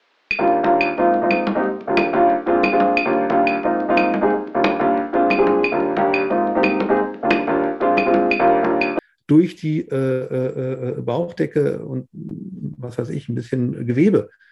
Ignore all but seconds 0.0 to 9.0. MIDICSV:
0, 0, Header, 1, 3, 480
1, 0, Start_track
1, 0, Key_signature, -3, "major"
1, 0, Tempo, 333333
1, 438, Time_signature, 4, 2, 24, 8
1, 12946, End_track
2, 0, Start_track
2, 0, Title_t, "Grand piano"
2, 0, Program_c, 0, 0
2, 557, Note_on_c, 0, 39, 76
2, 560, Note_on_c, 0, 55, 72
2, 564, Note_on_c, 0, 58, 69
2, 570, Note_on_c, 0, 62, 70
2, 576, Note_on_c, 0, 65, 86
2, 810, Note_off_c, 0, 39, 0
2, 812, Note_off_c, 0, 55, 0
2, 814, Note_off_c, 0, 58, 0
2, 816, Note_off_c, 0, 62, 0
2, 820, Note_off_c, 0, 65, 0
2, 911, Note_on_c, 0, 39, 80
2, 921, Note_on_c, 0, 55, 67
2, 930, Note_on_c, 0, 58, 74
2, 933, Note_on_c, 0, 62, 70
2, 941, Note_on_c, 0, 65, 84
2, 1251, Note_off_c, 0, 39, 0
2, 1256, Note_off_c, 0, 55, 0
2, 1261, Note_off_c, 0, 58, 0
2, 1262, Note_off_c, 0, 62, 0
2, 1266, Note_off_c, 0, 65, 0
2, 1408, Note_on_c, 0, 44, 72
2, 1412, Note_on_c, 0, 58, 69
2, 1413, Note_on_c, 0, 60, 72
2, 1424, Note_on_c, 0, 63, 65
2, 1434, Note_on_c, 0, 65, 87
2, 1656, Note_off_c, 0, 44, 0
2, 1658, Note_off_c, 0, 58, 0
2, 1658, Note_off_c, 0, 60, 0
2, 1664, Note_off_c, 0, 63, 0
2, 1669, Note_off_c, 0, 65, 0
2, 1750, Note_on_c, 0, 44, 77
2, 1757, Note_on_c, 0, 58, 69
2, 1766, Note_on_c, 0, 60, 68
2, 1771, Note_on_c, 0, 63, 68
2, 1777, Note_on_c, 0, 65, 79
2, 2091, Note_off_c, 0, 44, 0
2, 2095, Note_off_c, 0, 58, 0
2, 2099, Note_off_c, 0, 60, 0
2, 2102, Note_off_c, 0, 63, 0
2, 2105, Note_off_c, 0, 65, 0
2, 2232, Note_on_c, 0, 44, 85
2, 2238, Note_on_c, 0, 58, 75
2, 2243, Note_on_c, 0, 60, 71
2, 2250, Note_on_c, 0, 63, 77
2, 2252, Note_on_c, 0, 67, 79
2, 2356, Note_off_c, 0, 44, 0
2, 2359, Note_off_c, 0, 58, 0
2, 2362, Note_off_c, 0, 60, 0
2, 2365, Note_off_c, 0, 63, 0
2, 2366, Note_off_c, 0, 67, 0
2, 2698, Note_on_c, 0, 39, 73
2, 2712, Note_on_c, 0, 55, 64
2, 2717, Note_on_c, 0, 58, 61
2, 2724, Note_on_c, 0, 62, 63
2, 2729, Note_on_c, 0, 65, 77
2, 2962, Note_off_c, 0, 39, 0
2, 2969, Note_off_c, 0, 55, 0
2, 2971, Note_off_c, 0, 58, 0
2, 2975, Note_off_c, 0, 62, 0
2, 2977, Note_off_c, 0, 65, 0
2, 3067, Note_on_c, 0, 39, 84
2, 3072, Note_on_c, 0, 55, 76
2, 3076, Note_on_c, 0, 58, 71
2, 3081, Note_on_c, 0, 62, 71
2, 3088, Note_on_c, 0, 65, 90
2, 3314, Note_off_c, 0, 39, 0
2, 3317, Note_off_c, 0, 55, 0
2, 3319, Note_off_c, 0, 58, 0
2, 3321, Note_off_c, 0, 62, 0
2, 3325, Note_off_c, 0, 65, 0
2, 3547, Note_on_c, 0, 46, 90
2, 3557, Note_on_c, 0, 56, 74
2, 3559, Note_on_c, 0, 60, 79
2, 3568, Note_on_c, 0, 62, 75
2, 3577, Note_on_c, 0, 65, 93
2, 3806, Note_off_c, 0, 46, 0
2, 3812, Note_off_c, 0, 56, 0
2, 3813, Note_off_c, 0, 60, 0
2, 3817, Note_off_c, 0, 62, 0
2, 3822, Note_off_c, 0, 65, 0
2, 3914, Note_on_c, 0, 46, 83
2, 3923, Note_on_c, 0, 56, 80
2, 3924, Note_on_c, 0, 60, 70
2, 3934, Note_on_c, 0, 65, 90
2, 3936, Note_on_c, 0, 62, 78
2, 4255, Note_off_c, 0, 46, 0
2, 4259, Note_off_c, 0, 56, 0
2, 4260, Note_off_c, 0, 60, 0
2, 4265, Note_off_c, 0, 62, 0
2, 4265, Note_off_c, 0, 65, 0
2, 4398, Note_on_c, 0, 39, 79
2, 4401, Note_on_c, 0, 55, 73
2, 4408, Note_on_c, 0, 58, 72
2, 4414, Note_on_c, 0, 62, 68
2, 4419, Note_on_c, 0, 65, 90
2, 4653, Note_off_c, 0, 39, 0
2, 4654, Note_off_c, 0, 55, 0
2, 4658, Note_off_c, 0, 58, 0
2, 4661, Note_off_c, 0, 62, 0
2, 4663, Note_off_c, 0, 65, 0
2, 4751, Note_on_c, 0, 39, 81
2, 4759, Note_on_c, 0, 55, 71
2, 4761, Note_on_c, 0, 58, 67
2, 4774, Note_on_c, 0, 62, 75
2, 4775, Note_on_c, 0, 65, 89
2, 5094, Note_off_c, 0, 39, 0
2, 5097, Note_off_c, 0, 55, 0
2, 5098, Note_off_c, 0, 58, 0
2, 5105, Note_off_c, 0, 62, 0
2, 5106, Note_off_c, 0, 65, 0
2, 5238, Note_on_c, 0, 44, 73
2, 5245, Note_on_c, 0, 58, 69
2, 5252, Note_on_c, 0, 60, 68
2, 5258, Note_on_c, 0, 63, 67
2, 5259, Note_on_c, 0, 65, 73
2, 5493, Note_off_c, 0, 44, 0
2, 5497, Note_off_c, 0, 58, 0
2, 5500, Note_off_c, 0, 60, 0
2, 5503, Note_off_c, 0, 63, 0
2, 5503, Note_off_c, 0, 65, 0
2, 5595, Note_on_c, 0, 44, 80
2, 5600, Note_on_c, 0, 58, 75
2, 5603, Note_on_c, 0, 60, 75
2, 5611, Note_on_c, 0, 63, 75
2, 5618, Note_on_c, 0, 65, 91
2, 5936, Note_off_c, 0, 44, 0
2, 5938, Note_off_c, 0, 58, 0
2, 5940, Note_off_c, 0, 60, 0
2, 5944, Note_off_c, 0, 63, 0
2, 5947, Note_off_c, 0, 65, 0
2, 6066, Note_on_c, 0, 44, 76
2, 6074, Note_on_c, 0, 58, 73
2, 6082, Note_on_c, 0, 60, 75
2, 6082, Note_on_c, 0, 63, 76
2, 6093, Note_on_c, 0, 68, 90
2, 6195, Note_off_c, 0, 44, 0
2, 6199, Note_off_c, 0, 58, 0
2, 6203, Note_off_c, 0, 60, 0
2, 6203, Note_off_c, 0, 63, 0
2, 6209, Note_off_c, 0, 68, 0
2, 6546, Note_on_c, 0, 39, 76
2, 6550, Note_on_c, 0, 55, 70
2, 6557, Note_on_c, 0, 58, 63
2, 6567, Note_on_c, 0, 62, 65
2, 6567, Note_on_c, 0, 65, 77
2, 6808, Note_off_c, 0, 39, 0
2, 6810, Note_off_c, 0, 55, 0
2, 6813, Note_off_c, 0, 58, 0
2, 6818, Note_off_c, 0, 62, 0
2, 6818, Note_off_c, 0, 65, 0
2, 6905, Note_on_c, 0, 39, 87
2, 6913, Note_on_c, 0, 55, 67
2, 6921, Note_on_c, 0, 58, 70
2, 6921, Note_on_c, 0, 62, 81
2, 6927, Note_on_c, 0, 65, 94
2, 7155, Note_off_c, 0, 39, 0
2, 7159, Note_off_c, 0, 55, 0
2, 7163, Note_off_c, 0, 58, 0
2, 7163, Note_off_c, 0, 62, 0
2, 7166, Note_off_c, 0, 65, 0
2, 7386, Note_on_c, 0, 46, 84
2, 7396, Note_on_c, 0, 56, 71
2, 7399, Note_on_c, 0, 60, 77
2, 7407, Note_on_c, 0, 62, 80
2, 7417, Note_on_c, 0, 65, 96
2, 7648, Note_off_c, 0, 46, 0
2, 7653, Note_off_c, 0, 56, 0
2, 7654, Note_off_c, 0, 60, 0
2, 7658, Note_off_c, 0, 62, 0
2, 7663, Note_off_c, 0, 65, 0
2, 7741, Note_on_c, 0, 46, 84
2, 7744, Note_on_c, 0, 56, 67
2, 7752, Note_on_c, 0, 60, 73
2, 7757, Note_on_c, 0, 62, 74
2, 7761, Note_on_c, 0, 68, 88
2, 8089, Note_off_c, 0, 46, 0
2, 8091, Note_off_c, 0, 56, 0
2, 8095, Note_off_c, 0, 60, 0
2, 8097, Note_off_c, 0, 62, 0
2, 8099, Note_off_c, 0, 68, 0
2, 8236, Note_on_c, 0, 39, 77
2, 8241, Note_on_c, 0, 55, 67
2, 8248, Note_on_c, 0, 58, 72
2, 8256, Note_on_c, 0, 62, 74
2, 8256, Note_on_c, 0, 65, 80
2, 8492, Note_off_c, 0, 39, 0
2, 8495, Note_off_c, 0, 55, 0
2, 8499, Note_off_c, 0, 58, 0
2, 8503, Note_off_c, 0, 62, 0
2, 8503, Note_off_c, 0, 65, 0
2, 8595, Note_on_c, 0, 39, 81
2, 8598, Note_on_c, 0, 55, 74
2, 8607, Note_on_c, 0, 58, 76
2, 8616, Note_on_c, 0, 62, 74
2, 8621, Note_on_c, 0, 67, 82
2, 8936, Note_off_c, 0, 39, 0
2, 8938, Note_off_c, 0, 55, 0
2, 8942, Note_off_c, 0, 58, 0
2, 8947, Note_off_c, 0, 62, 0
2, 8949, Note_off_c, 0, 67, 0
2, 9072, Note_on_c, 0, 44, 76
2, 9074, Note_on_c, 0, 58, 64
2, 9083, Note_on_c, 0, 60, 64
2, 9084, Note_on_c, 0, 63, 63
2, 9096, Note_on_c, 0, 65, 76
2, 9331, Note_off_c, 0, 44, 0
2, 9331, Note_off_c, 0, 58, 0
2, 9336, Note_off_c, 0, 60, 0
2, 9337, Note_off_c, 0, 63, 0
2, 9343, Note_off_c, 0, 65, 0
2, 9434, Note_on_c, 0, 44, 84
2, 9436, Note_on_c, 0, 58, 73
2, 9449, Note_on_c, 0, 60, 72
2, 9452, Note_on_c, 0, 63, 70
2, 9454, Note_on_c, 0, 67, 91
2, 9775, Note_off_c, 0, 44, 0
2, 9776, Note_off_c, 0, 58, 0
2, 9783, Note_off_c, 0, 60, 0
2, 9784, Note_off_c, 0, 63, 0
2, 9785, Note_off_c, 0, 67, 0
2, 9918, Note_on_c, 0, 44, 85
2, 9918, Note_on_c, 0, 58, 73
2, 9928, Note_on_c, 0, 60, 82
2, 9935, Note_on_c, 0, 63, 74
2, 9940, Note_on_c, 0, 68, 90
2, 10041, Note_off_c, 0, 44, 0
2, 10041, Note_off_c, 0, 58, 0
2, 10046, Note_off_c, 0, 60, 0
2, 10050, Note_off_c, 0, 63, 0
2, 10052, Note_off_c, 0, 68, 0
2, 10408, Note_on_c, 0, 39, 65
2, 10419, Note_on_c, 0, 55, 59
2, 10425, Note_on_c, 0, 58, 62
2, 10426, Note_on_c, 0, 62, 71
2, 10435, Note_on_c, 0, 65, 78
2, 10658, Note_off_c, 0, 39, 0
2, 10663, Note_off_c, 0, 55, 0
2, 10667, Note_off_c, 0, 58, 0
2, 10667, Note_off_c, 0, 62, 0
2, 10671, Note_off_c, 0, 65, 0
2, 10762, Note_on_c, 0, 39, 84
2, 10772, Note_on_c, 0, 55, 76
2, 10773, Note_on_c, 0, 58, 73
2, 10779, Note_on_c, 0, 62, 83
2, 10790, Note_on_c, 0, 65, 89
2, 11003, Note_off_c, 0, 39, 0
2, 11008, Note_off_c, 0, 55, 0
2, 11008, Note_off_c, 0, 58, 0
2, 11011, Note_off_c, 0, 62, 0
2, 11016, Note_off_c, 0, 65, 0
2, 11237, Note_on_c, 0, 46, 90
2, 11245, Note_on_c, 0, 56, 76
2, 11254, Note_on_c, 0, 60, 73
2, 11257, Note_on_c, 0, 62, 81
2, 11265, Note_on_c, 0, 65, 97
2, 11492, Note_off_c, 0, 46, 0
2, 11496, Note_off_c, 0, 56, 0
2, 11500, Note_off_c, 0, 60, 0
2, 11502, Note_off_c, 0, 62, 0
2, 11505, Note_off_c, 0, 65, 0
2, 11594, Note_on_c, 0, 46, 80
2, 11602, Note_on_c, 0, 56, 80
2, 11611, Note_on_c, 0, 60, 79
2, 11613, Note_on_c, 0, 62, 74
2, 11621, Note_on_c, 0, 65, 90
2, 11934, Note_off_c, 0, 46, 0
2, 11937, Note_off_c, 0, 56, 0
2, 11942, Note_off_c, 0, 60, 0
2, 11943, Note_off_c, 0, 62, 0
2, 11947, Note_off_c, 0, 65, 0
2, 12089, Note_on_c, 0, 39, 90
2, 12090, Note_on_c, 0, 58, 81
2, 12091, Note_on_c, 0, 55, 83
2, 12103, Note_on_c, 0, 62, 78
2, 12106, Note_on_c, 0, 65, 87
2, 12337, Note_off_c, 0, 39, 0
2, 12337, Note_off_c, 0, 58, 0
2, 12338, Note_off_c, 0, 55, 0
2, 12344, Note_off_c, 0, 62, 0
2, 12345, Note_off_c, 0, 65, 0
2, 12422, Note_on_c, 0, 39, 80
2, 12433, Note_on_c, 0, 55, 72
2, 12441, Note_on_c, 0, 58, 78
2, 12450, Note_on_c, 0, 62, 68
2, 12455, Note_on_c, 0, 65, 85
2, 12767, Note_off_c, 0, 39, 0
2, 12772, Note_off_c, 0, 55, 0
2, 12776, Note_off_c, 0, 58, 0
2, 12780, Note_off_c, 0, 62, 0
2, 12783, Note_off_c, 0, 65, 0
2, 12899, Note_on_c, 0, 44, 72
2, 12946, Note_off_c, 0, 44, 0
2, 12946, End_track
3, 0, Start_track
3, 0, Title_t, "Drums"
3, 445, Note_on_c, 9, 63, 28
3, 445, Note_on_c, 9, 75, 65
3, 589, Note_off_c, 9, 63, 0
3, 589, Note_off_c, 9, 75, 0
3, 685, Note_on_c, 9, 63, 33
3, 829, Note_off_c, 9, 63, 0
3, 927, Note_on_c, 9, 63, 54
3, 1071, Note_off_c, 9, 63, 0
3, 1164, Note_on_c, 9, 75, 60
3, 1172, Note_on_c, 9, 63, 34
3, 1308, Note_off_c, 9, 75, 0
3, 1316, Note_off_c, 9, 63, 0
3, 1407, Note_on_c, 9, 63, 33
3, 1551, Note_off_c, 9, 63, 0
3, 1641, Note_on_c, 9, 63, 33
3, 1785, Note_off_c, 9, 63, 0
3, 1882, Note_on_c, 9, 75, 56
3, 1886, Note_on_c, 9, 63, 75
3, 2026, Note_off_c, 9, 75, 0
3, 2030, Note_off_c, 9, 63, 0
3, 2115, Note_on_c, 9, 63, 83
3, 2259, Note_off_c, 9, 63, 0
3, 2357, Note_on_c, 9, 63, 28
3, 2501, Note_off_c, 9, 63, 0
3, 2602, Note_on_c, 9, 63, 31
3, 2746, Note_off_c, 9, 63, 0
3, 2839, Note_on_c, 9, 75, 54
3, 2840, Note_on_c, 9, 63, 83
3, 2983, Note_off_c, 9, 75, 0
3, 2984, Note_off_c, 9, 63, 0
3, 3078, Note_on_c, 9, 63, 31
3, 3222, Note_off_c, 9, 63, 0
3, 3311, Note_on_c, 9, 63, 34
3, 3455, Note_off_c, 9, 63, 0
3, 3554, Note_on_c, 9, 63, 28
3, 3698, Note_off_c, 9, 63, 0
3, 3791, Note_on_c, 9, 63, 78
3, 3799, Note_on_c, 9, 75, 58
3, 3935, Note_off_c, 9, 63, 0
3, 3943, Note_off_c, 9, 75, 0
3, 4032, Note_on_c, 9, 63, 78
3, 4176, Note_off_c, 9, 63, 0
3, 4268, Note_on_c, 9, 63, 31
3, 4276, Note_on_c, 9, 75, 67
3, 4412, Note_off_c, 9, 63, 0
3, 4420, Note_off_c, 9, 75, 0
3, 4508, Note_on_c, 9, 63, 33
3, 4652, Note_off_c, 9, 63, 0
3, 4749, Note_on_c, 9, 63, 61
3, 4893, Note_off_c, 9, 63, 0
3, 4991, Note_on_c, 9, 63, 34
3, 4997, Note_on_c, 9, 75, 57
3, 5135, Note_off_c, 9, 63, 0
3, 5141, Note_off_c, 9, 75, 0
3, 5231, Note_on_c, 9, 63, 34
3, 5375, Note_off_c, 9, 63, 0
3, 5473, Note_on_c, 9, 63, 27
3, 5617, Note_off_c, 9, 63, 0
3, 5719, Note_on_c, 9, 63, 72
3, 5723, Note_on_c, 9, 75, 57
3, 5863, Note_off_c, 9, 63, 0
3, 5867, Note_off_c, 9, 75, 0
3, 5958, Note_on_c, 9, 63, 78
3, 6102, Note_off_c, 9, 63, 0
3, 6199, Note_on_c, 9, 63, 29
3, 6343, Note_off_c, 9, 63, 0
3, 6442, Note_on_c, 9, 63, 34
3, 6586, Note_off_c, 9, 63, 0
3, 6684, Note_on_c, 9, 63, 91
3, 6685, Note_on_c, 9, 75, 50
3, 6828, Note_off_c, 9, 63, 0
3, 6829, Note_off_c, 9, 75, 0
3, 6926, Note_on_c, 9, 63, 35
3, 7070, Note_off_c, 9, 63, 0
3, 7162, Note_on_c, 9, 63, 32
3, 7306, Note_off_c, 9, 63, 0
3, 7398, Note_on_c, 9, 63, 28
3, 7542, Note_off_c, 9, 63, 0
3, 7637, Note_on_c, 9, 63, 70
3, 7647, Note_on_c, 9, 75, 60
3, 7781, Note_off_c, 9, 63, 0
3, 7791, Note_off_c, 9, 75, 0
3, 7875, Note_on_c, 9, 63, 72
3, 8019, Note_off_c, 9, 63, 0
3, 8113, Note_on_c, 9, 63, 29
3, 8125, Note_on_c, 9, 75, 59
3, 8257, Note_off_c, 9, 63, 0
3, 8269, Note_off_c, 9, 75, 0
3, 8353, Note_on_c, 9, 63, 33
3, 8497, Note_off_c, 9, 63, 0
3, 8591, Note_on_c, 9, 63, 55
3, 8735, Note_off_c, 9, 63, 0
3, 8832, Note_on_c, 9, 63, 32
3, 8840, Note_on_c, 9, 75, 62
3, 8976, Note_off_c, 9, 63, 0
3, 8984, Note_off_c, 9, 75, 0
3, 9082, Note_on_c, 9, 63, 33
3, 9226, Note_off_c, 9, 63, 0
3, 9319, Note_on_c, 9, 63, 27
3, 9463, Note_off_c, 9, 63, 0
3, 9551, Note_on_c, 9, 63, 77
3, 9561, Note_on_c, 9, 75, 60
3, 9695, Note_off_c, 9, 63, 0
3, 9705, Note_off_c, 9, 75, 0
3, 9797, Note_on_c, 9, 63, 78
3, 9941, Note_off_c, 9, 63, 0
3, 10036, Note_on_c, 9, 63, 28
3, 10180, Note_off_c, 9, 63, 0
3, 10284, Note_on_c, 9, 63, 32
3, 10428, Note_off_c, 9, 63, 0
3, 10521, Note_on_c, 9, 63, 86
3, 10526, Note_on_c, 9, 75, 58
3, 10665, Note_off_c, 9, 63, 0
3, 10670, Note_off_c, 9, 75, 0
3, 10760, Note_on_c, 9, 63, 37
3, 10904, Note_off_c, 9, 63, 0
3, 10999, Note_on_c, 9, 63, 36
3, 11143, Note_off_c, 9, 63, 0
3, 11247, Note_on_c, 9, 63, 29
3, 11391, Note_off_c, 9, 63, 0
3, 11479, Note_on_c, 9, 63, 75
3, 11490, Note_on_c, 9, 75, 59
3, 11623, Note_off_c, 9, 63, 0
3, 11634, Note_off_c, 9, 75, 0
3, 11720, Note_on_c, 9, 63, 77
3, 11864, Note_off_c, 9, 63, 0
3, 11958, Note_on_c, 9, 63, 31
3, 11972, Note_on_c, 9, 75, 68
3, 12102, Note_off_c, 9, 63, 0
3, 12116, Note_off_c, 9, 75, 0
3, 12201, Note_on_c, 9, 63, 32
3, 12345, Note_off_c, 9, 63, 0
3, 12448, Note_on_c, 9, 63, 57
3, 12592, Note_off_c, 9, 63, 0
3, 12684, Note_on_c, 9, 63, 33
3, 12693, Note_on_c, 9, 75, 59
3, 12828, Note_off_c, 9, 63, 0
3, 12837, Note_off_c, 9, 75, 0
3, 12946, End_track
0, 0, End_of_file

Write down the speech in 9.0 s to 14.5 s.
durch die äh, äh, äh, Bauchdecke und was weiß ich, ein bisschen Gewebe